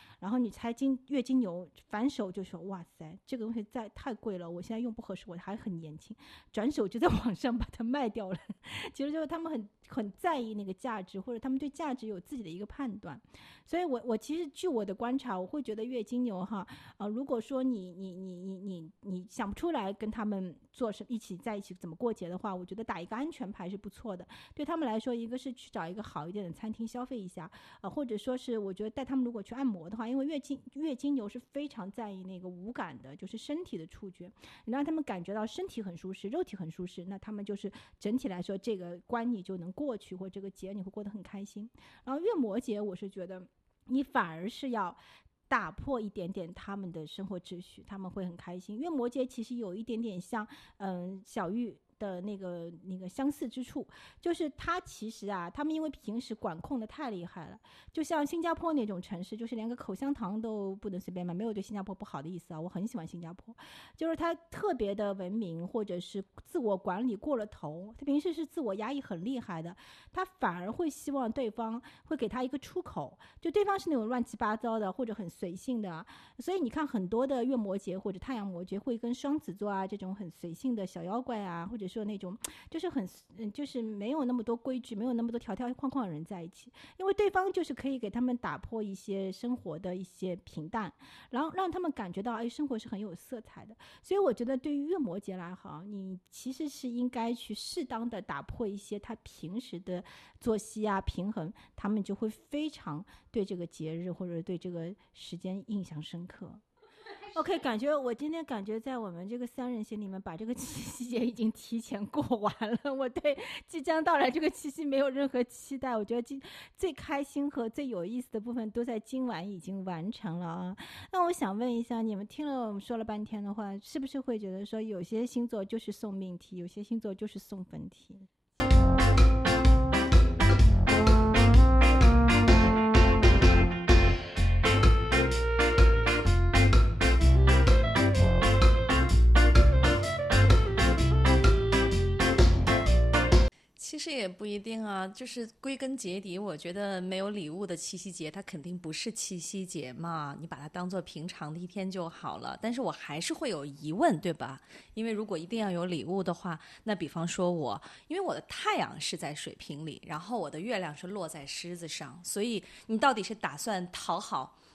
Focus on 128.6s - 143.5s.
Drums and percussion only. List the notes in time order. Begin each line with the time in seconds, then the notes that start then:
128.71 kick, closed hi-hat
129.00 closed hi-hat
129.17 kick, cross-stick, closed hi-hat
129.46 closed hi-hat
129.65 kick, closed hi-hat
129.94 closed hi-hat
130.12 kick, cross-stick, closed hi-hat
130.40 closed hi-hat
130.49 cross-stick
130.59 kick, closed hi-hat
130.89 closed hi-hat
131.06 kick, cross-stick, closed hi-hat
131.36 closed hi-hat
131.54 kick, closed hi-hat
131.83 closed hi-hat
132.01 kick, cross-stick, closed hi-hat
132.30 closed hi-hat
132.48 kick, snare, crash
132.95 kick, snare
133.23 kick, snare
133.42 kick, snare
133.89 kick, snare, crash
134.36 closed hi-hat
134.65 closed hi-hat
134.83 kick, cross-stick, closed hi-hat
135.12 closed hi-hat
135.31 closed hi-hat
135.60 closed hi-hat
135.78 kick, cross-stick, closed hi-hat
136.07 closed hi-hat
136.26 closed hi-hat
136.55 closed hi-hat
136.72 kick, cross-stick, closed hi-hat
137.01 closed hi-hat
137.21 closed hi-hat
137.49 closed hi-hat
137.67 kick, cross-stick, closed hi-hat
137.96 closed hi-hat
138.14 closed hi-hat
138.43 closed hi-hat
138.61 kick, cross-stick, closed hi-hat
138.90 closed hi-hat
139.09 closed hi-hat
139.36 closed hi-hat
139.55 kick, cross-stick, closed hi-hat
139.84 cross-stick, closed hi-hat
140.03 closed hi-hat
140.32 closed hi-hat
140.50 kick, cross-stick, closed hi-hat
140.79 closed hi-hat
140.98 closed hi-hat
141.26 closed hi-hat
141.44 kick, cross-stick, closed hi-hat
141.72 closed hi-hat
141.91 closed hi-hat
142.20 closed hi-hat
142.38 kick, snare, closed hi-hat
142.66 closed hi-hat
142.86 closed hi-hat
143.13 closed hi-hat
143.32 kick, snare, closed hi-hat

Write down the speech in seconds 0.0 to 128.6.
然后你猜金月金牛反手就说：“哇塞，这个东西在太贵了，我现在用不合适，我还很年轻。”转手就在。网上把它卖掉了，其实就是他们很很在意那个价值，或者他们对价值有自己的一个判断。所以，我我其实据我的观察，我会觉得月金牛哈啊，如果说你你你你你你想不出来跟他们做什一起在一起怎么过节的话，我觉得打一个安全牌是不错的。对他们来说，一个是去找一个好一点的餐厅消费一下啊，或者说是我觉得带他们如果去按摩的话，因为月经月经牛是非常在意那个无感的，就是身体的触觉，你让他们感觉到身体很舒适，肉体很舒适。那他们就是整体来说，这个关你就能过去，或这个节你会过得很开心。然后月摩羯，我是觉得你反而是要打破一点点他们的生活秩序，他们会很开心。因为摩羯其实有一点点像，嗯，小玉。的那个那个相似之处，就是它其实啊，他们因为平时管控的太厉害了，就像新加坡那种城市，就是连个口香糖都不能随便买。没有对新加坡不好的意思啊，我很喜欢新加坡，就是它特别的文明，或者是自我管理过了头，他平时是自我压抑很厉害的，他反而会希望对方会给他一个出口，就对方是那种乱七八糟的或者很随性的，所以你看很多的月摩羯或者太阳摩羯会跟双子座啊这种很随性的小妖怪啊，或者说那种就是很嗯就是没有那么多规矩，没有那么多条条框框的人在一起，因为对方就是可以给他们打破一些生活的一些平淡，然后让他们感觉到哎生活是很有色彩的。所以我觉得对于月摩羯来好，你其实是应该去适当的打破一些他平时的作息啊平衡，他们就会非常对这个节日或者对这个时间印象深刻。OK，感觉我今天感觉在我们这个三人行里面，把这个七夕节已经提前过完了。我对即将到来这个七夕没有任何期待。我觉得今最开心和最有意思的部分都在今晚已经完成了啊。那我想问一下，你们听了我们说了半天的话，是不是会觉得说有些星座就是送命题，有些星座就是送分题？